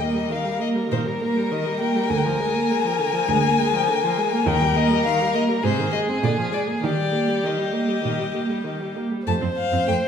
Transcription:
Already playing: D#2 A#4
0.00 A#3 D#5
0.15 G3
0.30 D#3 F5
0.45 G3
0.59 A#3 D#5
0.75 G3
0.90 A#2 D#3 C5
1.05 G3
1.21 A#3 A#4
1.36 G3
1.51 D#3 D#5
1.66 G3
1.80 A#3 G5
1.96 G3
2.09 D2 D3 G#5
2.18 G5
2.24 F3 G#5
2.39 G#3
2.55 A#3
2.70 G#3
2.84 F3
2.99 D3
3.13 F3
3.29 D2 G#3
3.43 A#3
3.58 G#3
3.73 F3
3.89 D3
4.03 F3
4.18 G#3
4.33 A#3
4.46 D#2 D#3 A#4 G5
4.62 G3
4.76 A#3 D#5
4.91 G3
5.05 D#3 F5
5.20 G3
5.35 A#3 D#5
5.49 G3
5.63 G#2 C3 G#4 C5
5.79 D#3
5.92 G#3 D#5
6.09 C4
6.23 A#2 D3 D5
6.37 F3
6.51 G#3 D5
6.67 A#3
6.82 D#3 G4 D5
6.97 G3
7.12 A#3
7.28 G3
7.43 D#3 D#5
7.58 G3
7.73 A#3
7.88 G3
8.04 A#2 D#3
8.19 G3
8.34 A#3
8.50 G3
8.64 D#3
8.80 G3
8.96 A#3
9.11 G3
9.26 F2 A3 C5 A5
9.41 F2 C4
9.58 F5
9.72 F2 C4
9.87 F2 A3 G5

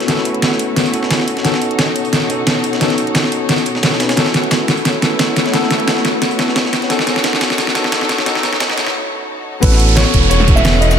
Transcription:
Already playing: A3 B3 C#4 E4 F#4 A4 B4 C#5, riser
0.00 snare, closed hi-hat
0.07 B3 C#4 E4 F#4 A4, snare, closed hi-hat
0.17 snare
0.25 closed hi-hat
0.34 closed hi-hat
0.42 snare, closed hi-hat
0.52 snare
0.59 closed hi-hat
0.76 snare, closed hi-hat
0.86 closed hi-hat
0.92 B3 C#4 E4 F#4 A4, closed hi-hat
1.03 snare
1.11 snare, closed hi-hat
1.20 snare
1.28 closed hi-hat
1.37 snare, closed hi-hat
1.43 B2 B3 C#4 D#4 F#4 A4, snare, closed hi-hat
1.54 snare
1.62 closed hi-hat
1.71 closed hi-hat
1.79 snare, closed hi-hat
1.96 closed hi-hat
2.05 closed hi-hat
2.13 snare, closed hi-hat
2.28 B3 C#4 D#4 F#4 A4, closed hi-hat
2.47 snare, closed hi-hat
2.64 closed hi-hat
2.73 snare, closed hi-hat
2.79 B3 C#4 D#4 F#4 A4, snare, closed hi-hat
2.90 snare, closed hi-hat
2.98 closed hi-hat
3.07 closed hi-hat
3.15 snare, closed hi-hat
3.24 snare
3.32 closed hi-hat
3.49 snare, closed hi-hat
3.58 closed hi-hat
3.66 closed hi-hat
3.75 snare
3.83 snare, closed hi-hat
3.92 snare
3.99 B3 C#4 D#4 F#4 B4, snare, closed hi-hat
4.09 snare, closed hi-hat
4.15 A3 B3 C#4 E4 F#4 A4 B4, snare, closed hi-hat
4.26 snare
4.34 snare, closed hi-hat
4.44 closed hi-hat
4.51 snare, closed hi-hat
4.68 snare, closed hi-hat
4.77 closed hi-hat
4.85 snare, closed hi-hat
5.01 B3 C#4 E4 F#4 A4, snare, closed hi-hat
5.19 snare, closed hi-hat
5.36 snare, closed hi-hat
5.46 snare, closed hi-hat
5.52 B3 C#4 E4 F#4 A4, snare, closed hi-hat
5.63 snare
5.70 snare, closed hi-hat
5.80 closed hi-hat
5.88 snare, closed hi-hat
5.97 snare
6.05 snare, closed hi-hat
6.22 snare, closed hi-hat
6.31 closed hi-hat
6.37 B3 C#4 E4 F#4 A4, snare, closed hi-hat
6.48 snare
6.56 snare, closed hi-hat
6.65 snare
6.73 snare, closed hi-hat
6.82 snare, closed hi-hat
6.88 B2 B3 C#4 D#4 F#4 A4 C#5, snare, closed hi-hat
6.99 snare
7.07 snare, closed hi-hat
7.16 snare, closed hi-hat
7.24 snare, closed hi-hat
7.33 snare
7.41 snare, closed hi-hat
7.50 snare, closed hi-hat
7.58 snare, closed hi-hat
7.67 snare
7.73 B3 C#4 D#4 F#4 A4, snare, closed hi-hat
7.84 snare
7.92 snare, closed hi-hat
8.01 snare
8.09 snare, closed hi-hat
8.18 snare, closed hi-hat
8.25 B3 C#4 D#4 F#4 A4, snare, closed hi-hat
8.35 snare
8.43 snare, closed hi-hat
8.53 snare, closed hi-hat
8.60 snare, closed hi-hat
8.70 snare
8.78 snare, closed hi-hat
8.87 snare
9.61 A1 B3 C#4 E4 F#4 A4 B4 C#5 F#5, kick, closed hi-hat, crash, downlifter, cabasa
9.72 snare, cabasa
9.80 closed hi-hat
9.89 closed hi-hat
9.96 C#5, snare, closed hi-hat, cabasa
10.14 E1, kick, closed hi-hat, cabasa
10.23 closed hi-hat
10.30 C#5, closed hi-hat, cabasa
10.40 snare
10.46 B3 C#4 E4 F#4 A4, kick, closed hi-hat, cabasa
10.56 E5, snare, cabasa
10.65 snare, closed hi-hat, cabasa
10.81 D#5, closed hi-hat, cabasa
10.91 snare, closed hi-hat, cabasa

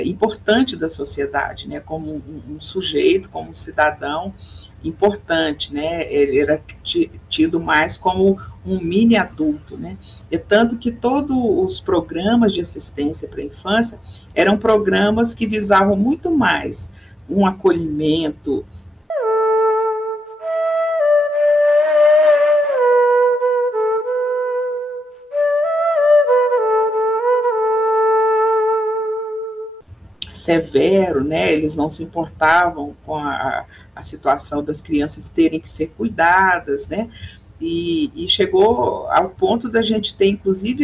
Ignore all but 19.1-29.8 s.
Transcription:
Already playing: E5
19.22 A4
20.41 E5
21.00 D5
21.31 D5
21.82 D#5
21.95 D5
22.10 D#5
22.24 D5
22.77 B4
23.38 B4
23.72 A4
24.04 B4
25.32 D5
25.63 E5
25.96 D5
26.26 B4
26.49 B4
26.57 A4
26.91 A4
27.19 B4
27.42 B4
27.50 A4

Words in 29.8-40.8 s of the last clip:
severo, né? Eles não se importavam com a, a situação das crianças terem que ser cuidadas, né? E, e, chegou ao ponto da gente ter, inclusive